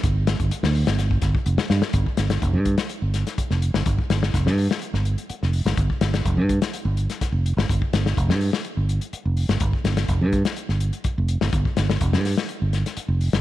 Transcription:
<<
  \new Staff \with { instrumentName = "Fingered electric bass" } { \clef bass \time 4/4 \key f \major \tempo 4 = 125 g,,8. g,,16 r16 d,8 g,,8. g,,16 r16 f,,16 r16 g,16 r16 | g,,16 r16 g,,8 f,,16 g,8 r8 g,,8 r8 f,,8 g,,16 | g,,16 r16 g,,8 f,,16 g,8 r8 g,,8 r8 f,,8 g,,16 | g,,16 r16 g,,8 f,,16 g,8 r8 g,,8 r8 f,,8 g,,16 |
g,,16 r16 g,,8 f,,16 g,8 r8 g,,8 r8 f,,8 g,,16 | g,,16 r16 g,,8 f,,16 g,8 r8 g,,8 r8 f,,8 g,,16 | g,,16 r16 g,,8 f,,16 g,8 r8 g,,8 r8 f,,8 g,,16 | }
  \new DrumStaff \with { instrumentName = "Drums" } \drummode { \time 4/4 <hh bd>8 <hh sn>16 <hh bd>16 hh16 sn16 hho16 <hh sn>16 <hh sn>16 bd16 <hh bd sn>16 bd16 hh16 sn16 sn16 sn16 | <hh bd>16 bd16 <hh sn>16 <hh sn>16 <hh bd>8 <hh bd>16 <hh sn>16 hh8 <hh sn>16 <hh sn>16 <hh bd>16 sn16 hh16 sn16 | <hh bd>16 bd16 <hh sn>16 sn16 <hh bd sn>16 sn16 hho16 sn16 hh16 sn16 hh16 hh16 hh16 sn16 hho16 <hh sn>16 | <hh bd>16 bd16 <hh sn>16 <hh sn>16 <hh bd>8 <hh bd>16 <hh sn>16 hh8 hh16 <hh sn>16 <hh bd sn>8 hh16 sn16 |
<hh bd>16 bd16 <hh sn>16 sn16 <hh bd>16 sn16 hho16 sn16 hh8 hh16 hh16 hh8 hho16 <hh sn>16 | <hh bd>16 bd16 <hh sn>16 <hh sn>16 <hh bd>8 <hh bd>16 <hh sn>16 hh16 sn16 hh16 hh16 <hh bd>8 hh16 sn16 | <hh bd>16 bd16 <hh sn>16 sn16 <hh bd>16 sn16 <hho sn>16 sn16 hh8 <hh sn>16 <hh sn>16 hh8 hho16 <hh sn>16 | }
>>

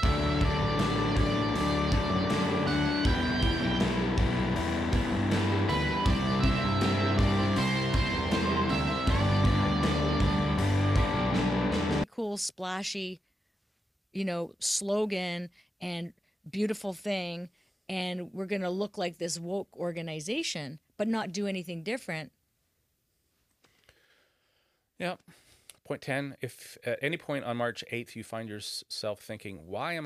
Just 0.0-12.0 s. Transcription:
<<
  \new Staff \with { instrumentName = "Lead electric guitar" } { \time 4/4 \key e \minor \tempo 4 = 80 e''8 d''4 d''2 fis''8 | g''4 r2 r8 b'8 | d''8 e''4 d''8 c''8 c''4 e''8 | d''2. r4 | }
  \new Staff \with { instrumentName = "Clean electric guitar" } { \time 4/4 \key e \minor <d fis a d' fis' d''>8 <a d' fis' d''>8 <d fis a d' fis' d''>16 <a d' fis' d''>8 <a d' fis' d''>8. <a d' fis' d''>8 <d fis a d' fis' d''>16 <a d' fis' d''>16 <a d' fis' d''>16 <a d' fis' d''>16 | <e b e' g' b'>8 <b e' g' b'>8 <e b e' g' b'>16 <e' g' b'>8 <e' g' b'>8. <b e' g' b'>8 <e b e' g' b'>16 <e' g' b'>16 <b e' g' b'>16 <e' g' b'>16 | <c g c' e' g' c''>8 <c' e' g' c''>8 <c g c' e' g' c''>16 <c' e' g' c''>8 <c' e' g' c''>8. <c' e' g' c''>8 <c g c' e' g' c''>16 <c' e' g' c''>16 <c' e' g' c''>16 <c' e' g' c''>16 | <g b e' b' d''>8 <b e' b' d''>8 <g b e' b' d''>16 <e' b' d''>8 <e' b' d''>8. <b e' b' d''>8 <g b e' b' d''>16 <e' b' d''>16 <b e' b' d''>16 <e' b' d''>16 | }
  \new Staff \with { instrumentName = "Overdriven electric guitar" } { \clef bass \time 4/4 \key e \minor <d fis a d'>8 <d fis a d'>8 <d fis a d'>8 <d fis a d'>8 <d fis a d'>8 <d fis a d'>8 <d fis a d'>8 <d fis a d'>8 | <e g b e'>8 <e g b e'>8 <e g b e'>8 <e g b e'>8 <e g b e'>8 <e g b e'>8 <e g b e'>8 <e g b e'>8 | <c g c' e'>8 <c g c' e'>8 <c g c' e'>8 <c g c' e'>8 <c g c' e'>8 <c g c' e'>8 <c g c' e'>8 <c g c' e'>8 | <g, d g b d'>8 <g, d g b d'>8 <g, d g b d'>8 <g, d g b d'>8 <g, d g b d'>8 <g, d g b d'>8 <g, d g b d'>8 <g, d g b d'>8 | }
  \new Staff \with { instrumentName = "Picked electric bass" } { \clef bass \time 4/4 \key e \minor d,8. a,,8. a,,8 d,8 r16 fis,8. d,16 r16 | e,8. b,,8. b,,8 e,8 r16 g,8. d,16 r16 | c,8. g,8. g,8 c,8 r16 e,8. d,16 r16 | g,,8. d,8. d,8 g,,8 r16 b,,8. e,16 d,16 | }
  \new DrumStaff \with { instrumentName = "Drums" } \drummode { \time 4/4 <hho bd>8 <hho bd>8 <hho sn>8 <hho bd>8 hho8 <hho bd>8 <hho sn>8 hho8 | <hho bd>8 <hho bd>8 <hho sn>8 <hho bd>8 hho8 <hho bd>8 <hho sn>8 hho8 | <hho bd>8 <hho bd>8 <hho sn>8 <hho bd>8 hho8 <hho bd>8 <hho sn>8 hho8 | <hho bd>8 <hho bd>8 <hho sn>8 <hho bd>8 hho8 <hho bd>8 sn8 sn16 sn16 | }
>>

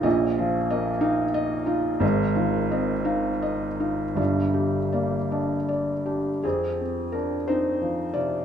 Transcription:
<<
  \new Staff \with { instrumentName = "Felt piano" } { \time 6/8 \key f \dorian \tempo 4. = 57 ees''8 f'8 ees''8 f''8 ees''8 f'8 | ees''8 f'8 ees''8 f''8 ees''8 f'8 | d''8 g'8 d''8 ees''8 d''8 g'8 | <c' aes'>4 <d' bes'>8 <ees' c''>4 <f' d''>8 | }
  \new Staff \with { instrumentName = "Felt piano" } { \clef bass \time 6/8 \key f \dorian <bes,, bes,>8 f8 bes8 ees'4 ees'8 | <aes,, aes,>8 ees8 c'8 ees'4 ees'8 | <g,, g,>8 d8 bes8 d'4 d'8 | f,8 c'4 c'8 f8 c8 | }
>>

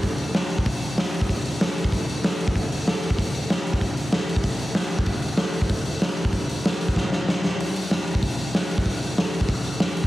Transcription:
\new DrumStaff \with { instrumentName = "Drums" } \drummode { \time 4/4 \tempo 4 = 190 <hho bd>8 hho8 <hho sn>8 hho16 bd16 <hho bd>8 hho8 <hho sn>8 hho16 bd16 | <hho bd>8 hho8 <hho sn>8 hho16 bd16 <hho bd>8 hho8 <hho sn>8 hho16 bd16 | <hho bd>8 hho8 <hho sn>8 hho16 bd16 <hho bd>8 hho8 <hho sn>8 hho16 bd16 | <hho bd>8 hho8 <hho sn>8 hho16 bd16 <hho bd>8 hho8 <hho sn>8 hho16 bd16 |
<hho bd>8 hho8 <hho sn>8 hho16 bd16 <hho bd>8 hho8 <hho sn>8 hho16 bd16 | <hho bd>8 hho8 <hho sn>8 hho16 bd16 <bd sn>8 sn8 sn8 sn8 | hho8 hho8 <hho sn>8 hho16 bd16 <hho bd>8 hho8 <hho sn>8 hho16 bd16 | <hho bd>8 hho8 <hho sn>8 hho16 bd16 <hho bd>8 hho8 <hho sn>8 hho8 | }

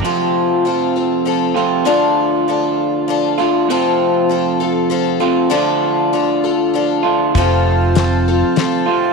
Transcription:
<<
  \new Staff \with { instrumentName = "Harmonium" } { \time 3/4 \key f \major \tempo 4 = 98 r2. | r2. | r2. | r2. |
<f' c'' a''>2. | }
  \new Staff \with { instrumentName = "Twelve-string acoustic guitar" } { \time 3/4 \key f \major <f c' f' a'>4 <f c' f' a'>8 <c' f' a'>8 <f c' f' a'>8 <c' f' a'>8 | <d f d' f' a'>4 <f d' f' a'>4 <f d' f' a'>8 <d' f' a'>8 | <f c' f' a'>4 <f c' f' a'>8 <c' f' a'>8 <f c' f' a'>8 <c' f' a'>8 | <d f d' f' a'>4 <f d' f' a'>8 <d' f' a'>8 <f d' f' a'>4 |
<f c' f' a'>4 <f c' f' a'>8 <c' f' a'>8 <f c' f' a'>4 | }
  \new Staff \with { instrumentName = "Clean electric guitar" } { \time 3/4 \key f \major <f, c f a c' f'>2~ <f, c f a c' f'>8 <f, c f a c' f'>8 | <d a d' f'>2~ <d a d' f'>8 <d a d' f'>8 | <f, c f a c' f'>2~ <f, c f a c' f'>8 <f, c f a c' f'>8 | <d a d' f'>2~ <d a d' f'>8 <d a d' f'>8 |
<f, c f a c' f'>2~ <f, c f a c' f'>8 <f, c f a c' f'>8 | }
  \new Staff \with { instrumentName = "Picked electric bass" } { \clef bass \time 3/4 \key f \major r2. | r2. | r2. | r2. |
f,,2 r4 | }
  \new DrumStaff \with { instrumentName = "Drums" } \drummode { \time 3/4 r4 r4 r4 | r4 r4 r4 | r4 r4 r4 | r4 r4 r4 |
<hh bd>4 <hh sn>4 <hh sn>4 | }
>>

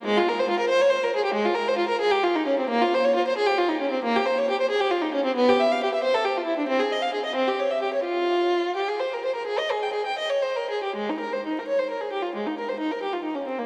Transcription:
\new Staff \with { instrumentName = "Violin" } { \time 12/8 \key f \minor \tempo 4. = 89 aes16 f'16 bes'16 c''16 f'16 bes'16 c''16 des''16 c''16 bes'16 aes'16 g'16 aes16 f'16 bes'16 c''16 f'16 bes'16 aes'16 g'16 f'16 ees'16 des'16 c'16 | bes16 f'16 c''16 des''16 f'16 c''16 aes'16 g'16 f'16 ees'16 des'16 c'16 bes16 g'16 c''16 des''16 g'16 c''16 aes'16 g'16 f'16 ees'16 des'16 c'16 | b16 g'16 e''16 f''16 g'16 e''16 c''16 a'16 g'16 f'16 e'16 d'16 c'16 aes'16 ees''16 f''16 aes'16 ees''16 c'16 g'16 des''16 e''16 g'16 des''16 | f'4. g'16 aes'16 c''16 bes'16 c''16 bes'16 aes'16 ees''16 aes'16 g''16 aes'16 g''16 ees''16 des''16 c''16 bes'16 aes'16 g'16 |
\key bes \dorian aes16 ees'16 bes'16 c''16 ees'16 bes'16 des''16 c''16 bes'16 aes'16 g'16 f'16 aes16 ees'16 bes'16 c''16 ees'16 bes'16 g'16 f'16 ees'16 des'16 c'16 bes16 | }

